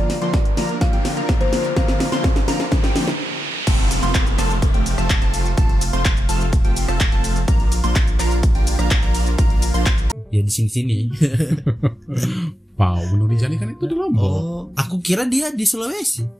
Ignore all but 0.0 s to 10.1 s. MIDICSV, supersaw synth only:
0, 0, Header, 1, 2, 480
1, 0, Start_track
1, 0, Key_signature, -1, "major"
1, 0, Tempo, 476190
1, 1779, Time_signature, 4, 2, 24, 8
1, 10198, End_track
2, 0, Start_track
2, 0, Title_t, "Supersaw synth"
2, 0, Program_c, 0, 81
2, 0, Note_on_c, 0, 53, 93
2, 0, Note_on_c, 0, 58, 83
2, 0, Note_on_c, 0, 62, 83
2, 0, Note_on_c, 0, 65, 88
2, 0, Note_on_c, 0, 70, 102
2, 127, Note_off_c, 0, 53, 0
2, 127, Note_off_c, 0, 58, 0
2, 127, Note_off_c, 0, 62, 0
2, 127, Note_off_c, 0, 65, 0
2, 127, Note_off_c, 0, 70, 0
2, 218, Note_on_c, 0, 53, 98
2, 219, Note_on_c, 0, 58, 88
2, 219, Note_on_c, 0, 62, 88
2, 219, Note_on_c, 0, 65, 90
2, 219, Note_on_c, 0, 72, 109
2, 387, Note_off_c, 0, 53, 0
2, 387, Note_off_c, 0, 58, 0
2, 387, Note_off_c, 0, 62, 0
2, 387, Note_off_c, 0, 65, 0
2, 387, Note_off_c, 0, 72, 0
2, 578, Note_on_c, 0, 53, 99
2, 578, Note_on_c, 0, 58, 91
2, 578, Note_on_c, 0, 62, 88
2, 579, Note_on_c, 0, 65, 87
2, 579, Note_on_c, 0, 70, 107
2, 747, Note_off_c, 0, 53, 0
2, 747, Note_off_c, 0, 58, 0
2, 747, Note_off_c, 0, 62, 0
2, 747, Note_off_c, 0, 65, 0
2, 747, Note_off_c, 0, 70, 0
2, 938, Note_on_c, 0, 53, 78
2, 938, Note_on_c, 0, 58, 69
2, 938, Note_on_c, 0, 62, 67
2, 938, Note_on_c, 0, 65, 66
2, 938, Note_on_c, 0, 67, 87
2, 1150, Note_off_c, 0, 53, 0
2, 1150, Note_off_c, 0, 58, 0
2, 1150, Note_off_c, 0, 62, 0
2, 1150, Note_off_c, 0, 65, 0
2, 1150, Note_off_c, 0, 67, 0
2, 1177, Note_on_c, 0, 58, 76
2, 1177, Note_on_c, 0, 62, 78
2, 1178, Note_on_c, 0, 53, 84
2, 1178, Note_on_c, 0, 65, 73
2, 1178, Note_on_c, 0, 70, 91
2, 1346, Note_off_c, 0, 53, 0
2, 1346, Note_off_c, 0, 58, 0
2, 1346, Note_off_c, 0, 62, 0
2, 1346, Note_off_c, 0, 65, 0
2, 1346, Note_off_c, 0, 70, 0
2, 1418, Note_on_c, 0, 53, 84
2, 1418, Note_on_c, 0, 58, 73
2, 1418, Note_on_c, 0, 62, 73
2, 1418, Note_on_c, 0, 65, 77
2, 1418, Note_on_c, 0, 70, 89
2, 1687, Note_off_c, 0, 53, 0
2, 1687, Note_off_c, 0, 58, 0
2, 1687, Note_off_c, 0, 62, 0
2, 1687, Note_off_c, 0, 65, 0
2, 1687, Note_off_c, 0, 70, 0
2, 1778, Note_on_c, 0, 53, 91
2, 1778, Note_on_c, 0, 58, 86
2, 1778, Note_on_c, 0, 62, 81
2, 1779, Note_on_c, 0, 65, 85
2, 1779, Note_on_c, 0, 70, 103
2, 2047, Note_off_c, 0, 53, 0
2, 2047, Note_off_c, 0, 58, 0
2, 2047, Note_off_c, 0, 62, 0
2, 2047, Note_off_c, 0, 65, 0
2, 2047, Note_off_c, 0, 70, 0
2, 2139, Note_on_c, 0, 53, 95
2, 2139, Note_on_c, 0, 58, 92
2, 2139, Note_on_c, 0, 62, 89
2, 2139, Note_on_c, 0, 65, 93
2, 2139, Note_on_c, 0, 72, 111
2, 2307, Note_off_c, 0, 53, 0
2, 2307, Note_off_c, 0, 58, 0
2, 2307, Note_off_c, 0, 62, 0
2, 2307, Note_off_c, 0, 65, 0
2, 2307, Note_off_c, 0, 72, 0
2, 2498, Note_on_c, 0, 65, 92
2, 2499, Note_on_c, 0, 53, 102
2, 2499, Note_on_c, 0, 58, 94
2, 2499, Note_on_c, 0, 62, 92
2, 2499, Note_on_c, 0, 70, 108
2, 2667, Note_off_c, 0, 53, 0
2, 2667, Note_off_c, 0, 58, 0
2, 2667, Note_off_c, 0, 62, 0
2, 2667, Note_off_c, 0, 65, 0
2, 2667, Note_off_c, 0, 70, 0
2, 2859, Note_on_c, 0, 53, 77
2, 2859, Note_on_c, 0, 58, 70
2, 2859, Note_on_c, 0, 62, 71
2, 2859, Note_on_c, 0, 65, 67
2, 2859, Note_on_c, 0, 67, 86
2, 3070, Note_off_c, 0, 53, 0
2, 3070, Note_off_c, 0, 58, 0
2, 3070, Note_off_c, 0, 62, 0
2, 3070, Note_off_c, 0, 65, 0
2, 3070, Note_off_c, 0, 67, 0
2, 3699, Note_on_c, 0, 53, 92
2, 3699, Note_on_c, 0, 57, 87
2, 3699, Note_on_c, 0, 60, 84
2, 3699, Note_on_c, 0, 65, 87
2, 3699, Note_on_c, 0, 69, 103
2, 3967, Note_off_c, 0, 53, 0
2, 3967, Note_off_c, 0, 60, 0
2, 3967, Note_off_c, 0, 65, 0
2, 3967, Note_off_c, 0, 69, 0
2, 3968, Note_off_c, 0, 57, 0
2, 4059, Note_on_c, 0, 53, 96
2, 4059, Note_on_c, 0, 57, 92
2, 4059, Note_on_c, 0, 60, 92
2, 4059, Note_on_c, 0, 65, 90
2, 4059, Note_on_c, 0, 72, 110
2, 4227, Note_off_c, 0, 53, 0
2, 4227, Note_off_c, 0, 57, 0
2, 4227, Note_off_c, 0, 60, 0
2, 4227, Note_off_c, 0, 65, 0
2, 4227, Note_off_c, 0, 72, 0
2, 4419, Note_on_c, 0, 53, 97
2, 4419, Note_on_c, 0, 57, 90
2, 4419, Note_on_c, 0, 60, 92
2, 4419, Note_on_c, 0, 65, 90
2, 4419, Note_on_c, 0, 69, 109
2, 4587, Note_off_c, 0, 53, 0
2, 4587, Note_off_c, 0, 57, 0
2, 4587, Note_off_c, 0, 60, 0
2, 4587, Note_off_c, 0, 65, 0
2, 4587, Note_off_c, 0, 69, 0
2, 4778, Note_on_c, 0, 53, 76
2, 4778, Note_on_c, 0, 60, 71
2, 4778, Note_on_c, 0, 65, 71
2, 4778, Note_on_c, 0, 67, 84
2, 4779, Note_on_c, 0, 57, 68
2, 4990, Note_off_c, 0, 53, 0
2, 4990, Note_off_c, 0, 57, 0
2, 4990, Note_off_c, 0, 60, 0
2, 4990, Note_off_c, 0, 65, 0
2, 4990, Note_off_c, 0, 67, 0
2, 5018, Note_on_c, 0, 57, 74
2, 5019, Note_on_c, 0, 53, 83
2, 5019, Note_on_c, 0, 60, 76
2, 5019, Note_on_c, 0, 65, 77
2, 5019, Note_on_c, 0, 69, 91
2, 5187, Note_off_c, 0, 53, 0
2, 5187, Note_off_c, 0, 57, 0
2, 5187, Note_off_c, 0, 60, 0
2, 5187, Note_off_c, 0, 65, 0
2, 5187, Note_off_c, 0, 69, 0
2, 5258, Note_on_c, 0, 60, 75
2, 5258, Note_on_c, 0, 69, 90
2, 5259, Note_on_c, 0, 53, 79
2, 5259, Note_on_c, 0, 57, 70
2, 5259, Note_on_c, 0, 65, 73
2, 5527, Note_off_c, 0, 57, 0
2, 5527, Note_off_c, 0, 60, 0
2, 5527, Note_off_c, 0, 65, 0
2, 5527, Note_off_c, 0, 69, 0
2, 5528, Note_off_c, 0, 53, 0
2, 5618, Note_on_c, 0, 53, 95
2, 5618, Note_on_c, 0, 65, 86
2, 5618, Note_on_c, 0, 69, 106
2, 5619, Note_on_c, 0, 57, 86
2, 5619, Note_on_c, 0, 60, 83
2, 5887, Note_off_c, 0, 53, 0
2, 5887, Note_off_c, 0, 57, 0
2, 5887, Note_off_c, 0, 60, 0
2, 5887, Note_off_c, 0, 65, 0
2, 5887, Note_off_c, 0, 69, 0
2, 5979, Note_on_c, 0, 53, 101
2, 5979, Note_on_c, 0, 57, 93
2, 5979, Note_on_c, 0, 60, 92
2, 5979, Note_on_c, 0, 65, 89
2, 5979, Note_on_c, 0, 72, 107
2, 6147, Note_off_c, 0, 53, 0
2, 6147, Note_off_c, 0, 57, 0
2, 6147, Note_off_c, 0, 60, 0
2, 6147, Note_off_c, 0, 65, 0
2, 6147, Note_off_c, 0, 72, 0
2, 6339, Note_on_c, 0, 53, 99
2, 6339, Note_on_c, 0, 57, 93
2, 6339, Note_on_c, 0, 60, 94
2, 6339, Note_on_c, 0, 65, 91
2, 6339, Note_on_c, 0, 69, 110
2, 6507, Note_off_c, 0, 53, 0
2, 6507, Note_off_c, 0, 57, 0
2, 6507, Note_off_c, 0, 60, 0
2, 6507, Note_off_c, 0, 65, 0
2, 6507, Note_off_c, 0, 69, 0
2, 6700, Note_on_c, 0, 53, 73
2, 6700, Note_on_c, 0, 57, 72
2, 6700, Note_on_c, 0, 60, 73
2, 6700, Note_on_c, 0, 65, 70
2, 6700, Note_on_c, 0, 67, 83
2, 6911, Note_off_c, 0, 53, 0
2, 6911, Note_off_c, 0, 57, 0
2, 6911, Note_off_c, 0, 60, 0
2, 6911, Note_off_c, 0, 65, 0
2, 6911, Note_off_c, 0, 67, 0
2, 6939, Note_on_c, 0, 53, 79
2, 6939, Note_on_c, 0, 57, 77
2, 6939, Note_on_c, 0, 60, 77
2, 6939, Note_on_c, 0, 65, 73
2, 6939, Note_on_c, 0, 69, 88
2, 7107, Note_off_c, 0, 53, 0
2, 7107, Note_off_c, 0, 57, 0
2, 7107, Note_off_c, 0, 60, 0
2, 7107, Note_off_c, 0, 65, 0
2, 7107, Note_off_c, 0, 69, 0
2, 7178, Note_on_c, 0, 57, 74
2, 7179, Note_on_c, 0, 53, 81
2, 7179, Note_on_c, 0, 60, 76
2, 7179, Note_on_c, 0, 65, 75
2, 7179, Note_on_c, 0, 69, 88
2, 7447, Note_off_c, 0, 53, 0
2, 7447, Note_off_c, 0, 57, 0
2, 7447, Note_off_c, 0, 65, 0
2, 7448, Note_off_c, 0, 60, 0
2, 7448, Note_off_c, 0, 69, 0
2, 7539, Note_on_c, 0, 53, 97
2, 7539, Note_on_c, 0, 58, 89
2, 7539, Note_on_c, 0, 62, 89
2, 7539, Note_on_c, 0, 65, 82
2, 7539, Note_on_c, 0, 70, 104
2, 7808, Note_off_c, 0, 53, 0
2, 7808, Note_off_c, 0, 58, 0
2, 7808, Note_off_c, 0, 62, 0
2, 7808, Note_off_c, 0, 65, 0
2, 7808, Note_off_c, 0, 70, 0
2, 7900, Note_on_c, 0, 53, 97
2, 7900, Note_on_c, 0, 58, 96
2, 7900, Note_on_c, 0, 62, 90
2, 7900, Note_on_c, 0, 65, 93
2, 7900, Note_on_c, 0, 72, 108
2, 8067, Note_off_c, 0, 58, 0
2, 8067, Note_off_c, 0, 65, 0
2, 8068, Note_off_c, 0, 53, 0
2, 8068, Note_off_c, 0, 62, 0
2, 8068, Note_off_c, 0, 72, 0
2, 8260, Note_on_c, 0, 53, 97
2, 8260, Note_on_c, 0, 58, 89
2, 8260, Note_on_c, 0, 62, 88
2, 8260, Note_on_c, 0, 65, 91
2, 8260, Note_on_c, 0, 70, 108
2, 8427, Note_off_c, 0, 53, 0
2, 8427, Note_off_c, 0, 58, 0
2, 8427, Note_off_c, 0, 62, 0
2, 8427, Note_off_c, 0, 65, 0
2, 8427, Note_off_c, 0, 70, 0
2, 8619, Note_on_c, 0, 53, 77
2, 8619, Note_on_c, 0, 62, 72
2, 8620, Note_on_c, 0, 58, 69
2, 8620, Note_on_c, 0, 65, 70
2, 8620, Note_on_c, 0, 67, 83
2, 8831, Note_off_c, 0, 53, 0
2, 8831, Note_off_c, 0, 58, 0
2, 8831, Note_off_c, 0, 62, 0
2, 8831, Note_off_c, 0, 65, 0
2, 8831, Note_off_c, 0, 67, 0
2, 8859, Note_on_c, 0, 58, 77
2, 8859, Note_on_c, 0, 62, 75
2, 8859, Note_on_c, 0, 65, 77
2, 8859, Note_on_c, 0, 70, 89
2, 8860, Note_on_c, 0, 53, 82
2, 9027, Note_off_c, 0, 53, 0
2, 9027, Note_off_c, 0, 58, 0
2, 9027, Note_off_c, 0, 62, 0
2, 9027, Note_off_c, 0, 65, 0
2, 9027, Note_off_c, 0, 70, 0
2, 9099, Note_on_c, 0, 53, 82
2, 9099, Note_on_c, 0, 58, 72
2, 9099, Note_on_c, 0, 70, 88
2, 9100, Note_on_c, 0, 62, 70
2, 9100, Note_on_c, 0, 65, 73
2, 9368, Note_off_c, 0, 53, 0
2, 9368, Note_off_c, 0, 58, 0
2, 9368, Note_off_c, 0, 62, 0
2, 9368, Note_off_c, 0, 65, 0
2, 9368, Note_off_c, 0, 70, 0
2, 9459, Note_on_c, 0, 53, 93
2, 9459, Note_on_c, 0, 58, 89
2, 9459, Note_on_c, 0, 62, 89
2, 9459, Note_on_c, 0, 65, 86
2, 9459, Note_on_c, 0, 70, 101
2, 9727, Note_off_c, 0, 58, 0
2, 9727, Note_off_c, 0, 65, 0
2, 9727, Note_off_c, 0, 70, 0
2, 9728, Note_off_c, 0, 53, 0
2, 9728, Note_off_c, 0, 62, 0
2, 9819, Note_on_c, 0, 53, 104
2, 9819, Note_on_c, 0, 58, 91
2, 9819, Note_on_c, 0, 62, 91
2, 9819, Note_on_c, 0, 65, 93
2, 9819, Note_on_c, 0, 72, 108
2, 9987, Note_off_c, 0, 53, 0
2, 9987, Note_off_c, 0, 58, 0
2, 9987, Note_off_c, 0, 62, 0
2, 9987, Note_off_c, 0, 65, 0
2, 9987, Note_off_c, 0, 72, 0
2, 10198, End_track
0, 0, End_of_file